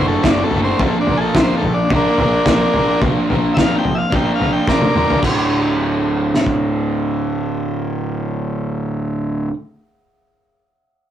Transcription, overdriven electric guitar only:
Already playing: A2 D4
0.00 D3 A3 F#4
0.25 D2 A2 D3 A3 F#4
0.38 A3 F#4
0.42 D3
0.51 A2 D3 A3
0.56 F#4
0.65 A3 F#4
0.70 D3
0.78 A#2 F3 A#3 D4 F4 A#4
1.07 A#3 D4 F4
1.12 A#4
1.35 A#2 F3 A#3 D4 F4
1.39 A#4
1.48 D4 F4 A#4
1.52 A#3
1.64 muted overdriven electric guitar stroke
1.91 A#3 D4 F4 A#4
2.05 D4 F4 A#4
2.09 A#3
2.18 A#3 D4 F4
2.22 A#4
2.45 A#2 F3 A#3 D4 F4
2.49 A#4
2.60 D4 F4 A#4
2.64 A#3
2.73 A#3 D4 F4 A#4
2.88 D4 F4 A#4
2.93 A#3
3.01 A#2 F3 A#3 D4 F4
3.06 A#4
3.29 A#3 D4 F4 A#4
3.57 A#2 F3 A#3 D4 F4
3.61 A#4
3.70 D4 F4 A#4
3.74 A#3
3.85 muted overdriven electric guitar stroke
4.10 A#3 D4 F4
4.15 A#4
4.25 D4 F4 A#4
4.29 A#3
4.40 A#3 D4 F4 A#4
4.68 A#2 F3 A#3 D4 F4 A#4
4.80 D4 F4 A#4
4.84 A#3
4.93 A#3 D4 F4
4.97 A#4
5.06 D4 F4 A#4
5.11 A#3
5.20 D2 A2 D3 A3
5.25 F#4

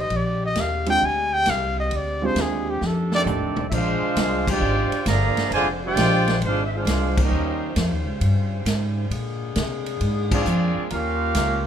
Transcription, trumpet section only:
3.14 C4 G4 A4 D5
3.69 E5
3.74 D4 G#4 C5 F5
4.50 F4 C5 D5 G5
5.09 G#4 D5 F5 A#5
5.54 F4 C5 D5 G#5
5.86 F4 C5 D5 G5
6.46 D4 G#4 C5 F5
6.65 E5
6.77 D4 G#4 C5 F5
7.24 C#4 G4 A#4 D#5
10.32 C4 F4 G#4 D5
10.92 C#4 G4 A#4 F5

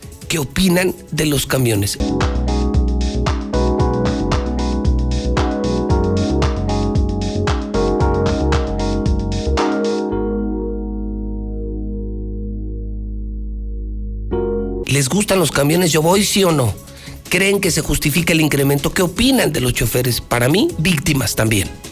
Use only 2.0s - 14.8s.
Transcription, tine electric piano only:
Already playing: G#3 C#4 D#4 F#4 B4
2.46 G#3 C#4 D#4 F#4 G#4
3.53 G#3 C#4 D#4 F#4 B4
3.78 G#3 C#4 D#4 F#4 B4
4.57 G#3 C#4 D#4 F#4 B4
5.37 G#3 C#4 D#4 F#4 B4
5.89 G#3 C#4 D#4 F#4 A#4
6.68 G#3 C#4 D#4 F#4 G#4
7.74 G#3 C#4 D#4 F#4 A#4
7.99 G#3 C#4 D#4 F#4 A#4
8.78 G#3 C#4 D#4 F#4 A#4
9.58 G#3 C#4 D#4 F#4 A#4
10.10 G#3 B3 D#4 F#4 A#4
14.31 G#3 C#4 F4 F#4 A#4

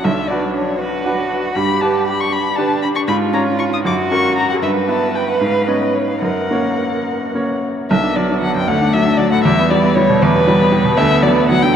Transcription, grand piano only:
0.05 B1
0.30 D4 F#4 B4
1.06 D4 F#4 B4
1.56 G2
1.81 D4 G4 B4
2.57 D4 G4 B4
3.08 G#2
3.33 C#4 F4 C#5
3.85 F#2
4.11 C#4 F#4 A#4
4.62 G2
4.88 B3 E4 B4
5.41 G#2
5.67 B3 C#4 C#5
6.22 F#2
6.51 A#3 C#4 C#5
7.35 A#3 C#4 C#5
7.91 B1
8.03 D4
8.17 F#3
8.30 D4
8.42 F#3
8.55 F#2
8.68 D2
8.81 D4
8.94 F#3
9.06 D4
9.19 F#3
9.31 A2
9.45 E2
9.58 B3
9.71 G3
9.84 B3
9.97 G3
10.09 B2
10.22 E2
10.35 B3
10.47 G3
10.60 B3
10.72 G3
10.85 B2
10.97 D2
11.10 B3
11.23 F#3
11.36 B3
11.49 F#3
11.63 D3

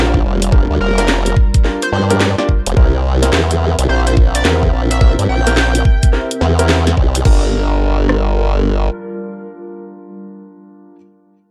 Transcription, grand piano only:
Already playing: D4 F4 G4 A#4
0.52 D4 F4 G4 A#4
0.98 D4 F4 G4 A#4
1.65 D4 F4 G4 A#4
2.11 D4 F4 G4 A#4
2.38 D4 F4 G4 D5
2.77 C4 E4 G4 A#4
3.22 C4 E4 G4 A#4
3.89 C4 E4 G4 C5
4.45 C4 E4 G4 A#4
5.01 C4 E4 G4 A#4
5.47 C4 E4 G4 A#4
6.13 C4 E4 G4 A#4
6.59 C4 E4 G4 A#4
7.25 D4 F4 G4 A#4

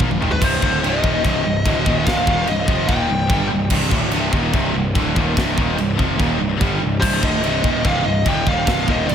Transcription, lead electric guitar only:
0.32 B4
0.44 C5
0.84 D#5
2.06 F5
2.49 D#5
2.88 G5
7.00 C5
7.24 D#5
7.86 F5
8.06 D#5
8.28 G5
8.48 F5
8.91 D#5
9.08 D5

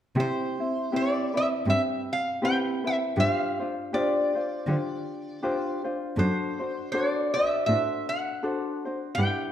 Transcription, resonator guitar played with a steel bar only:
0.20 C5
0.96 D5
1.37 E5
1.70 E5
2.13 F5
2.45 G5
2.87 E5
3.20 E5
3.31 F5
3.94 D5
6.19 C5
6.92 C#5
7.09 D5
7.34 E5
7.66 E5
8.09 F#5
9.15 G5

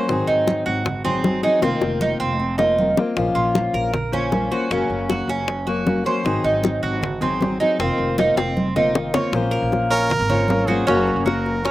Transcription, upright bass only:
0.08 G#1
0.28 G#1
0.67 G#1
1.62 F1
1.81 F1
2.20 F1
3.17 A#1
3.35 A#1
3.73 A#1
4.71 F#1
4.89 F#1
5.27 F#1
6.25 G#1
6.44 G#1
6.83 G#1
7.79 F1
7.98 F1
8.36 F1
9.32 A#1
9.62 A#1
10.19 G#1
10.87 F#1
11.16 F#1

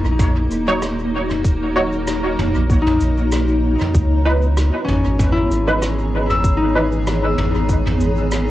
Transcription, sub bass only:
0.04 A#1
0.50 D#1
2.38 D#1
2.55 A#1
3.00 A#1
3.94 C#2
4.88 G#1
5.05 G#1
5.50 G#1
7.38 G#1
7.55 G#1
8.00 G#1

